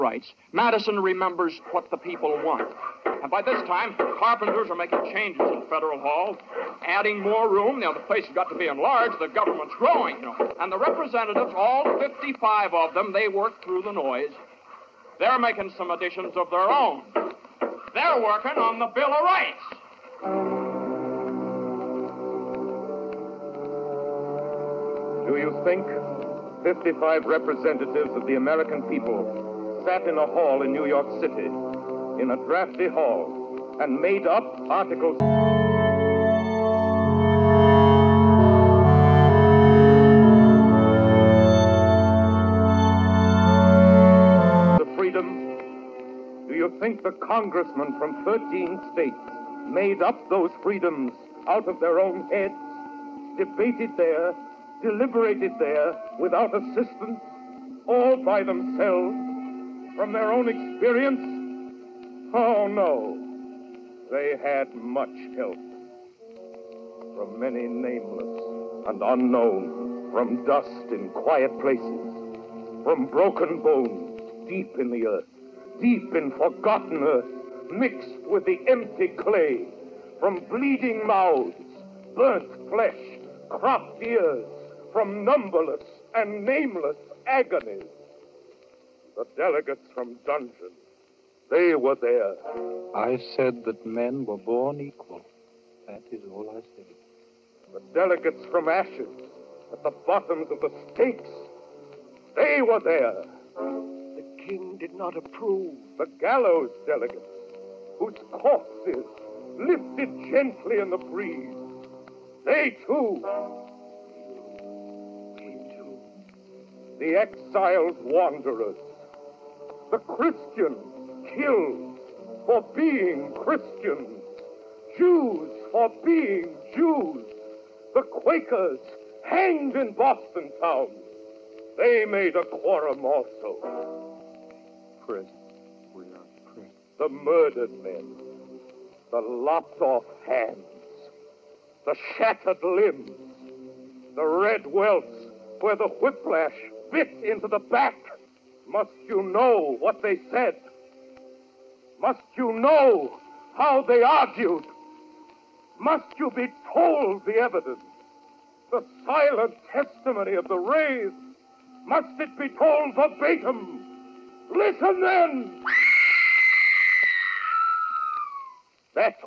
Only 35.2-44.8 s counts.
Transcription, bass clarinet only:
35.20 36.07 C#3 medium
37.01 38.36 C#3 medium
38.37 38.85 B2 medium
38.84 39.32 D3 medium
39.30 40.25 C#3 medium
40.24 40.62 B2 medium
40.63 40.72 B2 soft
40.71 42.09 A2 medium
43.45 44.40 F#3 medium
44.38 44.78 F3 loud

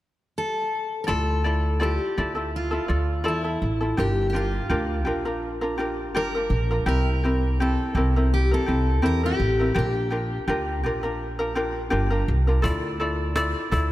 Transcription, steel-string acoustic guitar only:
0.38 1.03 A4 medium
1.04 1.82 A4 medium
1.04 1.07 A#4 medium
1.83 2.50 G4 medium
2.56 3.28 F4 medium
3.28 4.01 E4 medium
4.00 4.28 G4 medium
4.30 4.35 G4 medium
4.36 6.21 F4 medium
6.17 6.87 A#4 medium
6.88 7.62 A#4 medium
7.62 8.33 A4 medium
8.34 8.53 G4 medium
8.54 9.05 A4 medium
9.06 9.25 A#4 medium
9.26 9.77 G4 medium
9.79 12.26 G4 medium

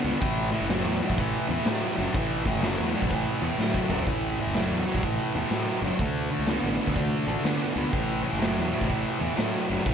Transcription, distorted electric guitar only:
0.05 0.20 D3 medium
0.05 0.20 B3 medium
0.20 0.49 A2 medium
0.20 0.49 E3 loud
0.52 0.68 A2 medium
0.52 0.68 E3 medium
0.69 0.98 A2 medium
0.69 0.98 F#3 medium
1.01 1.16 A2 medium
1.01 1.17 F#3 medium
1.17 1.46 A2 medium
1.17 1.46 E3 medium
1.49 1.64 A2 medium
1.49 1.65 E3 medium
1.66 1.94 A2 medium
1.66 1.94 F#3 loud
1.98 2.13 A2 medium
1.98 2.13 F#3 medium
2.15 2.43 A2 medium
2.15 2.43 E3 loud
2.46 2.61 A2 medium
2.46 2.61 E3 medium
2.63 2.91 A2 medium
2.63 2.91 F#3 loud
2.94 3.09 A2 medium
2.94 3.09 F#3 medium
3.11 3.39 A2 medium
3.11 3.39 E3 medium
3.41 3.57 A2 medium
3.41 3.57 E3 medium
3.59 3.87 A2 medium
3.59 3.88 F#3 loud
3.90 4.05 A2 medium
3.90 4.05 F#3 medium
4.07 4.35 A2 medium
4.07 4.36 E3 loud
4.39 4.54 A2 medium
4.39 4.54 E3 medium
4.55 4.84 A2 medium
4.55 4.84 F#3 medium
4.87 5.02 A2 medium
4.87 5.02 F#3 medium
5.04 5.32 A2 medium
5.04 5.32 E3 medium
5.36 5.51 A2 medium
5.36 5.50 E3 medium
5.52 5.80 A2 medium
5.52 5.80 F#3 medium
5.84 5.99 A2 medium
5.84 5.99 F#3 medium
6.00 6.28 D3 medium
6.00 6.29 A3 loud
6.31 6.46 D3 medium
6.31 6.47 A3 medium
6.48 6.76 D3 medium
6.48 6.77 B3 medium
6.79 6.95 D3 medium
6.79 6.95 B3 medium
6.96 7.25 D3 medium
6.96 7.25 A3 medium
7.27 7.43 D3 medium
7.27 7.43 A3 medium
7.44 7.73 D3 medium
7.44 7.73 B3 medium
7.75 7.91 D3 medium
7.75 7.91 B3 medium
7.91 8.20 A2 medium
7.91 8.21 E3 medium
8.22 8.38 A2 medium
8.22 8.39 E3 medium
8.39 8.68 A2 medium
8.39 8.69 F#3 medium
8.71 8.87 A2 medium
8.71 8.87 F#3 medium
8.89 9.18 A2 medium
8.89 9.18 E3 medium
9.20 9.35 A2 medium
9.20 9.36 E3 medium
9.37 9.65 A2 medium
9.37 9.65 F#3 medium
9.68 9.84 A2 medium
9.68 9.84 F#3 medium
9.86 9.93 A2 medium
9.86 9.93 E3 medium

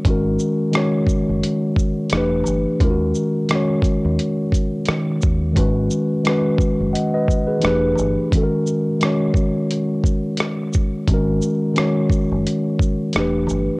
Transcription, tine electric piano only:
0.04 0.62 D#3 medium
0.04 0.63 G#3 medium
0.04 0.63 C#4 medium
0.09 0.64 F#4 medium
0.09 0.65 A#4 medium
0.71 1.87 D#3 medium
0.71 1.88 G#3 medium
0.71 1.89 C#4 medium
0.75 1.89 F#4 medium
0.75 1.90 C#5 medium
2.11 2.69 E3 medium
2.11 2.69 A3 medium
2.11 2.70 D4 medium
2.16 2.71 G4 medium
2.16 2.72 B4 loud
2.79 3.37 D#3 medium
2.79 3.38 G#3 medium
2.79 3.39 C#4 medium
2.84 2.89 F4 medium
2.84 3.40 A#4 medium
2.90 3.43 F#4 medium
3.50 4.64 D#3 medium
3.50 4.65 G#3 medium
3.50 4.66 C#4 medium
3.54 4.67 F#4 medium
3.54 4.67 C#5 medium
5.53 6.12 D#3 medium
5.53 6.13 G#3 medium
5.53 6.13 C#4 medium
5.57 6.14 F#4 medium
5.57 6.15 B4 medium
6.23 7.39 D#3 medium
6.23 7.40 G#3 medium
6.23 7.40 C#4 medium
6.27 7.41 F#4 medium
6.27 6.96 B4 medium
6.93 7.13 D#5 medium
6.93 7.12 F#5 medium
7.14 7.46 B4 medium
7.14 7.47 D#5 medium
7.47 7.81 G#4 medium
7.47 7.65 B4 medium
7.60 8.19 E3 medium
7.60 8.20 A3 medium
7.60 8.20 D4 medium
7.64 8.21 G4 medium
7.64 8.22 B4 medium
8.31 8.89 D#3 medium
8.31 8.90 G#3 medium
8.31 8.90 C#4 medium
8.36 8.91 F#4 medium
8.36 8.42 A4 medium
8.43 8.95 A#4 medium
8.99 10.15 D#3 medium
8.99 10.16 G#3 medium
8.99 10.17 C#4 medium
9.04 10.17 F#4 medium
9.04 10.18 C#5 medium
11.08 11.65 D#3 medium
11.08 11.66 G#3 medium
11.08 11.67 C#4 medium
11.12 11.68 F#4 medium
11.12 11.68 A#4 medium
11.73 12.90 D#3 medium
11.73 12.91 G#3 medium
11.73 12.91 C#4 medium
11.78 12.92 F#4 medium
11.78 12.93 C#5 medium
13.14 13.72 E3 medium
13.14 13.72 A3 medium
13.14 13.73 D4 medium
13.18 13.74 G4 medium
13.18 13.75 B4 medium

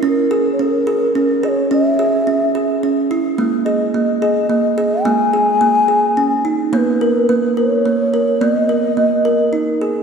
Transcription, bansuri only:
0.07 0.51 A#4 medium
0.52 0.64 C#5 medium
0.62 1.16 A#4 medium
1.17 1.46 A#4 medium
1.45 1.72 C#5 medium
1.45 1.49 D#5 medium
1.72 2.79 E5 medium
3.65 4.17 D#5 medium
4.21 4.47 D#5 medium
4.50 5.05 D#5 medium
5.04 6.44 G#5 medium
6.73 6.78 C#5 medium
6.77 7.25 B4 medium
7.29 7.35 B4 medium
7.56 8.43 C#5 medium
8.41 8.53 D5 medium
8.53 9.53 D#5 medium

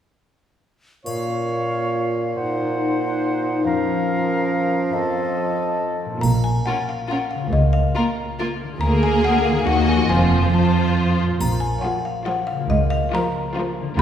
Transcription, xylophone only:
6.21 6.42 A#5 medium
6.44 6.64 G#5 medium
6.66 6.86 F#5 medium
6.89 7.08 F5 medium
7.11 7.30 F#5 medium
7.31 7.51 F5 soft
7.53 7.73 D#5 medium
7.73 7.94 F5 medium
7.96 8.56 A#5 medium
8.81 9.01 A#5 medium
9.03 9.23 G#5 medium
9.25 9.44 F#5 medium
9.45 9.65 F5 medium
9.67 9.87 F#5 medium
9.89 10.08 G#5 medium
10.09 10.50 G#5 medium
10.54 11.15 A5 soft
11.41 11.61 A#5 medium
11.60 11.81 G#5 medium
11.82 12.03 F#5 medium
12.05 12.25 F5 medium
12.26 12.47 F#5 medium
12.47 12.68 F5 medium
12.70 12.90 D#5 medium
12.90 13.11 F5 medium
13.15 13.75 A#5 medium

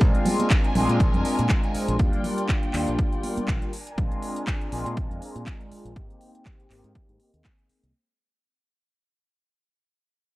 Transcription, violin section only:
0.01 1.97 D4 medium
0.01 1.97 A#4 medium
0.01 1.97 G#5 medium
1.99 3.71 D5 medium
1.99 3.71 G5 medium
3.73 5.94 D4 medium
3.73 5.94 A#4 medium
3.73 5.94 G#5 medium
5.96 7.93 G#3 medium
5.96 7.92 C4 medium
5.96 7.93 G5 medium

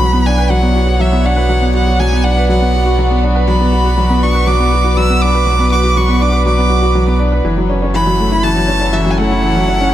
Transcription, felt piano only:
0.00 0.12 F#3 medium
0.00 0.13 B3 medium
0.00 0.75 F#4 medium
0.13 0.25 B3 medium
0.26 0.37 D4 medium
0.38 0.50 B4 medium
0.50 0.62 F#3 medium
0.62 0.74 B3 medium
0.75 0.85 F#4 medium
0.87 0.94 F#4 medium
1.00 1.11 F#3 medium
1.12 1.24 B3 medium
1.24 1.36 D4 medium
1.36 1.48 B4 medium
1.49 1.61 F#3 medium
1.61 1.73 B3 medium
1.74 1.85 F#4 medium
1.87 1.94 F#4 medium
2.00 2.11 F#3 medium
2.12 2.23 B3 medium
2.24 2.36 D4 medium
2.36 2.48 B4 medium
2.49 2.60 F#3 medium
2.61 2.73 B3 medium
2.74 2.84 F#4 medium
2.86 2.93 F#4 medium
2.98 3.10 F#3 medium
3.10 3.22 B3 medium
3.23 3.34 D4 medium
3.35 3.47 B4 medium
3.47 3.59 F#3 medium
3.60 3.72 B3 medium
3.72 3.83 F#4 medium
3.84 3.92 F#4 medium
3.97 4.09 F#3 medium
4.09 4.21 B3 medium
4.22 4.34 D4 medium
4.35 4.46 B4 medium
4.46 4.58 F#3 medium
4.59 4.71 B3 medium
4.72 4.83 F#4 medium
4.84 4.91 F#4 medium
4.97 5.08 F#3 medium
5.10 5.21 B3 medium
5.22 5.33 D4 medium
5.34 5.46 B4 medium
5.46 5.58 F#3 medium
5.59 5.70 B3 medium
5.71 5.82 F#4 medium
5.84 5.90 F#4 medium
5.96 6.08 F#3 medium
6.08 6.20 B3 medium
6.20 6.32 D4 medium
6.33 6.45 B4 medium
6.46 6.57 F#3 medium
6.58 6.70 B3 medium
6.70 6.81 F#4 medium
6.82 6.89 F#4 medium
6.95 7.06 F#3 medium
7.07 7.19 B3 medium
7.19 7.31 D4 medium
7.32 7.44 B4 medium
7.45 7.56 E3 medium
7.57 7.69 F#3 medium
7.69 7.81 C#4 medium
7.82 7.89 C#4 medium
7.94 8.06 E3 medium
8.07 8.18 F#3 medium
8.19 8.31 A3 medium
8.31 8.43 E4 medium
8.44 8.55 E3 medium
8.56 8.68 F#3 medium
8.68 8.79 C#4 medium
8.81 8.88 C#4 medium
8.93 9.05 E3 medium
9.06 9.17 F#3 medium
9.18 9.30 A3 medium
9.31 9.42 E4 medium
9.43 9.55 E3 medium
9.55 9.67 F#3 medium
9.68 9.79 C#4 medium
9.80 9.87 C#4 medium

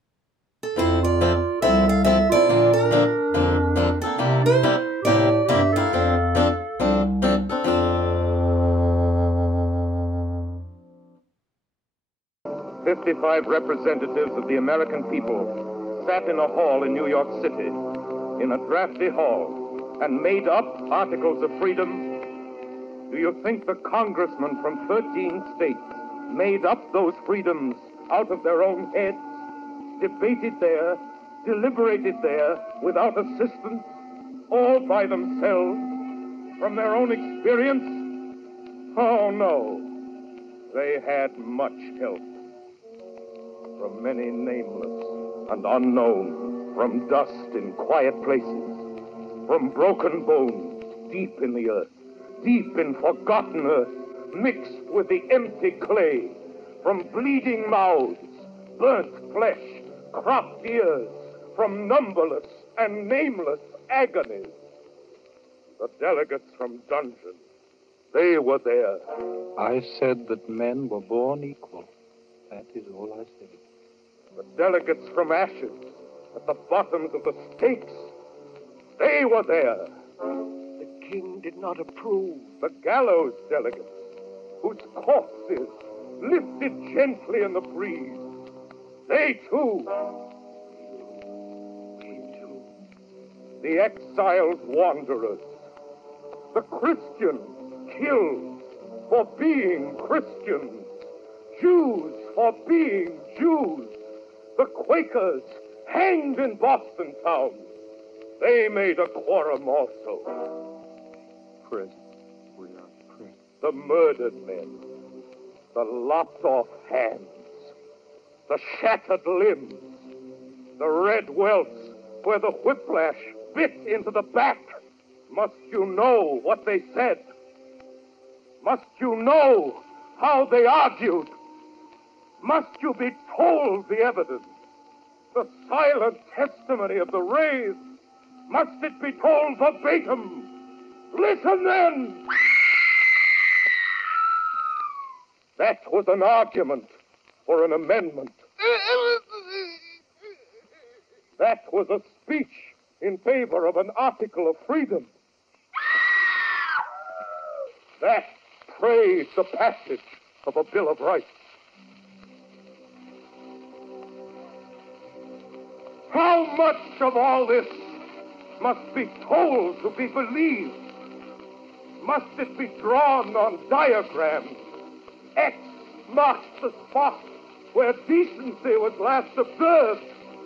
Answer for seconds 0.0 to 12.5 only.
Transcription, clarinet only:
0.78 1.02 E4 medium
1.03 1.58 F4 medium
1.61 1.86 A4 medium
1.87 2.03 A4 medium
2.04 2.29 A4 medium
2.30 2.71 F4 medium
2.74 4.00 D4 medium
4.01 4.41 C4 medium
4.42 5.00 E4 medium
5.02 5.44 G4 medium
5.44 5.72 G4 medium
5.73 7.00 A4 medium

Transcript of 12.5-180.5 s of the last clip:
55 representatives of the American people sat in a hall in New York City, in a drafty hall, and made up articles of freedom? Do you think the congressmen from 13 states made up those freedoms out of their own heads, debated there, deliberated there without assistance, all by themselves, from their own experience? Oh, no. They had much help from many nameless and unknown, from dust in quiet places, from broken bones deep in the earth, deep in forgotten earth, mixed with the empty clay, from bleeding mouths, burnt flesh, cropped ears, from numberless and nameless agonies. The delegates from dungeons, they were there. I said that men were born equal. That is all I said. The delegates from ashes at the bottoms of the stakes, they were there. The king did not approve. The gallows delegates, whose corpses lifted gently in the breeze, they too. They too. The exiled wanderers, the Christians killed for being Christians, Jews for being Jews, the Quakers hanged in Boston town. They made a quorum also. Prison. We are prison. The murdered men, the lopped off hands, the shattered limbs, the red welts where the whiplash bit into the back. Must you know what they said? Must you know how they argued? Must you be told the evidence? The silent testimony of the raised? Must it be told verbatim? Listen then! That was an argument for an amendment. That was a speech in favor of an article of freedom. That praised the passage of a Bill of Rights. How much of all this must be told to be believed? Must it be drawn on diagrams? X marks the spot where decency was last observed.